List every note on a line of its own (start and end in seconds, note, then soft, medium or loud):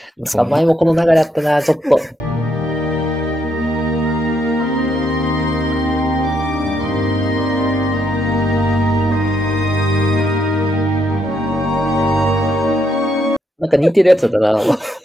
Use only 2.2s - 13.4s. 2.20 2.38 A#1 soft
2.20 2.37 A#2 soft
2.20 6.12 D#3 soft
2.20 2.38 A#3 soft
2.20 2.38 D4 medium
2.20 2.37 G#4 soft
2.20 2.37 A#4 soft
2.20 2.40 D5 soft
2.27 6.17 A#3 soft
2.31 6.21 D#4 soft
2.36 6.26 A#4 soft
2.40 6.78 D#2 soft
2.40 6.79 D#2 soft
2.40 3.48 G3 medium
2.40 3.50 A#3 soft
2.40 6.78 D#4 soft
2.40 3.50 D#4 soft
2.40 3.50 G4 soft
2.40 3.50 A#4 soft
2.40 3.49 D#5 medium
2.40 3.48 G5 medium
2.40 6.79 A#6 soft
3.50 6.78 A#3 medium
3.50 4.61 A#3 medium
3.50 6.78 D#4 medium
3.50 6.78 G4 medium
3.50 6.78 A#4 medium
3.50 4.07 D#5 medium
3.50 4.62 A#5 medium
4.06 4.64 F5 soft
4.62 6.26 C4 medium
4.62 5.74 D#5 medium
4.62 6.27 C6 medium
5.73 6.55 G5 medium
6.25 6.81 D4 medium
6.25 6.81 D6 medium
6.63 10.53 G2 soft
6.67 10.57 A#3 soft
6.72 10.62 D#4 soft
6.77 10.67 A#4 soft
6.81 11.28 G1 medium
6.81 11.27 G2 medium
6.81 7.92 A#3 medium
6.81 7.92 C4 medium
6.81 7.92 D#4 medium
6.81 10.97 D#4 soft
6.81 7.92 G4 soft
6.81 7.91 A#4 soft
6.81 7.40 D#5 medium
6.81 7.94 C6 medium
6.81 10.98 A#6 medium
7.38 7.95 D5 medium
7.92 9.12 A#3 medium
7.92 9.10 A#3 medium
7.92 9.10 D#4 medium
7.92 9.09 G4 medium
7.92 9.08 A#4 medium
7.92 9.13 D#5 medium
7.92 9.12 A#5 medium
9.11 11.25 A#3 medium
9.11 10.74 D#4 medium
9.11 11.25 D#4 medium
9.11 11.24 G4 medium
9.11 11.25 A#4 medium
9.11 10.21 C5 medium
9.11 10.74 D#6 medium
10.20 10.71 A#4 medium
10.71 13.14 G5 medium
11.10 13.36 G2 soft
11.15 13.36 C#4 soft
11.19 13.36 D#4 soft
11.23 13.36 A#4 soft
11.28 12.21 G1 medium
11.28 12.20 G2 medium
11.28 13.36 A#3 medium
11.28 12.88 A#3 medium
11.28 11.54 C#4 soft
11.28 13.36 D#4 medium
11.28 13.36 C#5 medium
11.28 12.88 A#5 medium
11.28 13.36 C#6 medium
11.55 11.84 D#4 soft
11.85 12.12 G4 medium
12.14 12.40 A#4 medium
12.41 12.67 G4 medium
12.68 12.94 D#4 soft
12.91 13.36 C#4 medium
12.91 13.20 C#4 soft
12.91 13.36 C#6 medium
13.21 13.36 D#4 soft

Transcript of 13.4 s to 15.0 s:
なんか似てるやつだったな、